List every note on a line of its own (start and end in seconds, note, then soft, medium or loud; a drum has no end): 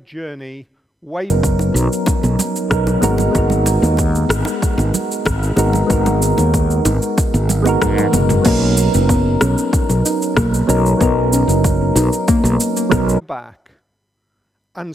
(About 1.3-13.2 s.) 1.30 1.69 F#1 medium
1.30 2.70 F#3 medium
1.30 2.71 B3 medium
1.30 2.71 C#4 medium
1.30 2.73 D#4 medium
1.30 2.73 A#4 medium
1.43 kick medium
1.43 cabasa soft
1.59 high bongo soft
1.59 cabasa soft
1.74 1.87 B1 medium
1.74 cabasa medium
1.93 cabasa soft
2.06 kick loud
2.06 high bongo medium
2.06 cabasa soft
2.23 2.35 B1 medium
2.23 high conga medium
2.23 cabasa soft
2.39 high bongo medium
2.39 low conga medium
2.39 cabasa medium
2.56 cabasa soft
2.70 2.95 B1 medium
2.70 2.84 F#3 medium
2.70 2.85 B3 medium
2.70 2.85 C#4 medium
2.70 2.85 D#4 medium
2.70 2.86 A#4 medium
2.70 kick medium
2.70 cross-stick medium
2.70 cabasa soft
2.87 high bongo medium
2.87 cabasa soft
3.01 3.27 G#1 medium
3.01 3.30 G#3 medium
3.01 3.30 B3 medium
3.01 3.31 D#4 medium
3.01 3.31 F#4 medium
3.01 3.32 A#4 medium
3.01 high conga medium
3.01 cabasa medium
3.18 high bongo medium
3.18 low conga medium
3.18 cabasa soft
3.31 3.76 G#1 medium
3.31 5.53 G#3 medium
3.31 5.53 B3 medium
3.31 5.54 D#4 medium
3.31 kick loud
3.31 cabasa soft
3.36 5.55 F#4 medium
3.36 5.56 A#4 medium
3.50 low conga medium
3.50 cabasa soft
3.66 high bongo medium
3.66 cabasa medium
3.82 4.24 D#2 medium
3.82 high conga medium
3.82 cabasa soft
3.97 kick medium
3.97 high bongo medium
3.97 cabasa soft
4.15 cabasa soft
4.29 4.42 G#1 loud
4.29 cross-stick medium
4.29 cabasa medium
4.45 high bongo medium
4.45 cabasa soft
4.62 kick loud
4.62 cabasa soft
4.78 4.90 G#1 medium
4.78 high bongo soft
4.78 high conga medium
4.78 cabasa soft
4.94 low conga medium
4.94 cabasa medium
5.12 cabasa soft
5.25 5.50 G#1 medium
5.25 kick medium
5.25 cross-stick medium
5.25 high bongo medium
5.25 cabasa soft
5.43 cabasa soft
5.56 5.81 G#1 medium
5.56 5.85 G#3 medium
5.56 5.86 B3 medium
5.56 5.86 D#4 medium
5.56 5.86 F#4 medium
5.56 5.87 A#4 medium
5.56 high bongo medium
5.56 high conga medium
5.56 cabasa medium
5.73 low conga medium
5.73 cabasa soft
5.87 6.32 G#1 medium
5.87 7.61 G#3 medium
5.87 7.62 B3 medium
5.87 7.62 D#4 medium
5.87 kick loud
5.87 cabasa soft
5.91 7.63 F#4 medium
5.91 7.64 A#4 medium
6.06 high bongo medium
6.06 low conga medium
6.06 cabasa soft
6.22 cabasa medium
6.38 6.79 D#2 medium
6.38 high bongo soft
6.38 high conga medium
6.38 cabasa soft
6.54 kick medium
6.54 cabasa soft
6.71 cabasa soft
6.85 6.98 G#1 loud
6.85 high bongo medium
6.85 cabasa medium
7.02 cabasa soft
7.18 kick loud
7.18 high bongo medium
7.18 cabasa soft
7.34 7.75 G#1 medium
7.34 high conga medium
7.34 cabasa soft
7.49 low conga medium
7.49 cabasa medium
7.62 8.40 G#3 medium
7.62 8.41 B3 medium
7.62 8.41 D#4 medium
7.62 high bongo medium
7.67 8.42 F#4 medium
7.67 8.43 A#4 medium
7.67 cabasa soft
7.82 8.06 G#2 medium
7.82 kick medium
7.82 cross-stick medium
7.82 high tom medium
7.82 cabasa soft
7.98 high tom medium
7.98 high bongo medium
7.98 cabasa soft
8.13 8.37 F#1 medium
8.13 mid tom medium
8.13 high conga medium
8.13 cabasa medium
8.29 mid tom medium
8.29 low conga medium
8.29 cabasa soft
8.42 8.87 B1 medium
8.42 10.63 F#3 medium
8.42 10.64 B3 medium
8.42 10.65 C#4 medium
8.42 kick loud
8.42 crash loud
8.42 cabasa soft
8.46 8.74 A#3 loud
8.46 10.66 D#4 medium
8.46 10.66 A#4 medium
8.77 cabasa medium
8.94 9.35 F#1 medium
8.94 cabasa soft
9.09 9.38 B3 medium
9.09 kick loud
9.09 cabasa soft
9.41 9.54 B1 medium
9.41 9.70 C#4 medium
9.41 cross-stick medium
9.41 cabasa medium
9.58 cabasa soft
9.73 kick loud
9.73 cabasa soft
9.89 10.01 B1 medium
9.89 cabasa soft
10.05 10.35 D#4 medium
10.05 cabasa medium
10.22 cabasa soft
10.36 10.61 B1 medium
10.36 10.65 A#3 loud
10.36 kick loud
10.36 cross-stick medium
10.36 cabasa soft
10.54 cabasa soft
10.67 10.93 B1 medium
10.67 10.96 F#3 medium
10.67 10.96 B3 medium
10.67 10.97 C#4 medium
10.67 10.97 D#4 medium
10.67 10.97 A#4 medium
10.67 cabasa medium
10.86 cabasa soft
10.97 11.42 B1 loud
10.97 12.87 F#3 medium
10.97 12.87 B3 medium
10.97 12.88 C#4 medium
10.97 kick loud
11.01 11.30 B3 loud
11.01 12.89 D#4 medium
11.01 12.90 A#4 medium
11.01 cabasa soft
11.33 11.62 C#4 medium
11.33 cabasa medium
11.48 11.89 F#1 medium
11.48 cabasa soft
11.64 kick loud
11.64 cabasa soft
11.95 12.08 B1 loud
11.95 12.27 D#4 medium
11.95 cabasa medium
12.13 cabasa soft
12.28 12.57 A#3 loud
12.28 kick loud
12.28 cabasa soft
12.44 12.56 B1 medium
12.44 cabasa soft
12.60 cabasa medium
12.77 cabasa soft
12.89 13.16 B1 medium
12.89 13.05 F#3 medium
12.89 13.05 B3 medium
12.89 13.20 B3 medium
12.89 13.05 C#4 medium
12.89 13.06 D#4 medium
12.89 13.06 A#4 medium
12.89 kick loud
12.89 cross-stick medium
12.89 cabasa soft
13.09 cabasa soft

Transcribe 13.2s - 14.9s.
back and